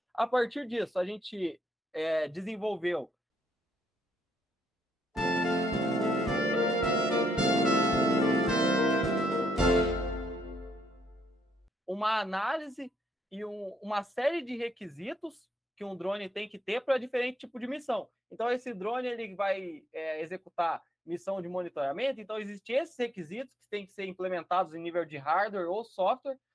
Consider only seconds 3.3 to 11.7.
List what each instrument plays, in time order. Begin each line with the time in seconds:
5.16 tuba F2, trombone section F3 A3, woodwind section A4 F5, trumpet section A5, concert bass drum, snare, crash
5.44 french horn section C4 F4 A4, trumpet section F5
5.72 tuba C2, concert bass drum, snare
5.99 french horn section C4 F4 A4, trumpet section E5
6.27 tuba D2, trombone section A#3, woodwind section A#4, trumpet section D5, concert bass drum, snare
6.55 french horn section A#3 F4 A#4, trumpet section F5
6.69 snare
6.82 tuba D2, trumpet section E5, concert bass drum, snare
6.96 snare
7.10 french horn section A#3 F4 A#4, trumpet section D5, snare
7.37 tuba C2, trombone section F3 A3, woodwind section A4 F5, trumpet section F5, concert bass drum, snare
7.64 french horn section C4 F4 A4, trumpet section E5
7.93 tuba C2, concert bass drum, snare
8.20 french horn section C4 F4 A4, trumpet section D5
8.47 tuba C2, trombone section E3 A#3, woodwind section A#4 E5, trumpet section C5, concert bass drum, snare
8.76 french horn section C4 E4 A#4
8.89 snare
9.03 tuba G1, trumpet section E5, concert bass drum, snare
9.16 snare
9.30 french horn section C4 E4 A#4, snare
9.58 tuba F2, trombone section F3 A3, french horn section C4 F4 A4, woodwind section A4 F5, trumpet section F5, concert bass drum, snare, crash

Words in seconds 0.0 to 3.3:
A partir disso, a gente é, desenvolveu